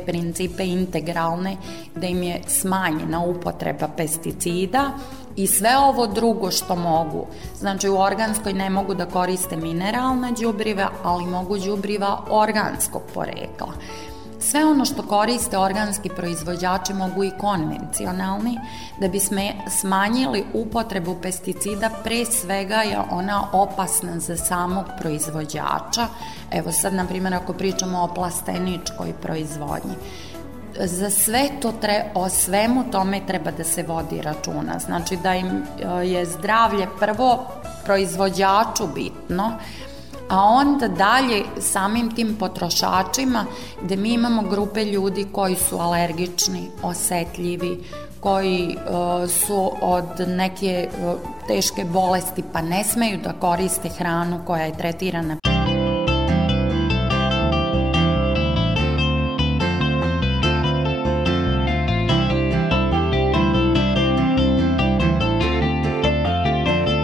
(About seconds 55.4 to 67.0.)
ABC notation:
X:1
M:4/4
L:1/16
Q:1/4=144
K:C
V:1 name="Clean electric guitar"
G2 B4 A2 G2 B4 A2 | G2 A2 G4 G4 E2 E2 | A2 c4 B2 A2 c4 B2 | A2 B2 A4 A4 F2 F2 |
E2 G4 A4 G2 c2 A2 | E2 G4 A4 G2 c2 A2 | F2 G4 A4 G2 c2 A2 |]
V:2 name="Clean electric guitar"
z16 | z16 | z16 | z16 |
z6 E2 G4 E4 | D2 C8 z6 | z6 D2 F4 D4 |]
V:3 name="Steel-string acoustic guitar"
[C,E,G,DEc]6 [G,DEc]2 [C,E,G,DEc]4 [G,DEc]4 | [C,E,G,DEc]6 [G,DEc]2 [C,E,G,DEc]8 | [D,A,CFc]8 [D,A,CFc]4 [A,CFc]4 | [D,A,CFc]6 [CFc]2 [D,A,CFc]4 [A,CFc]4 |
[C,E,G,DEc]2 [G,DEc]2 [C,E,G,DEc]2 [G,DEc]2 [G,DEc]2 [G,DEc]2 [C,E,G,DEc]2 [G,DEc]2 | [C,E,G,DEc]2 [G,DEc]2 [C,E,G,DEc]2 [G,DEc]2 [G,DEc]2 [G,DEc]2 [C,E,G,DEc]2 [G,DEc]2 | [D,A,CFA]2 [CFA]2 [D,A,CFA]2 [CFA]2 [A,CFA]2 [CFA]2 [D,A,CFA]2 [CFA]2 |]
V:4 name="Picked electric bass" clef=bass
C,,2 C,,3 z C,,2 E,,2 C,,2 D,,2 B,,,2 | C,,3 D,,2 z C,,2 E,,2 C,,2 D,,2 A,,,2 | D,,2 D,,3 z D,,2 F,,2 D,,2 E,,2 C,,2 | D,,2 D,,3 z D,,2 F,,2 C,,2 D,,2 A,,,2 |
C,,2 C,,3 z C,,2 E,,2 C,,2 D,,2 B,,,2 | C,,2 C,,3 z C,,2 E,,2 C,,2 D,,2 A,,,2 | D,,2 D,,3 z D,,2 F,,2 D,,2 F,,2 D,,2 |]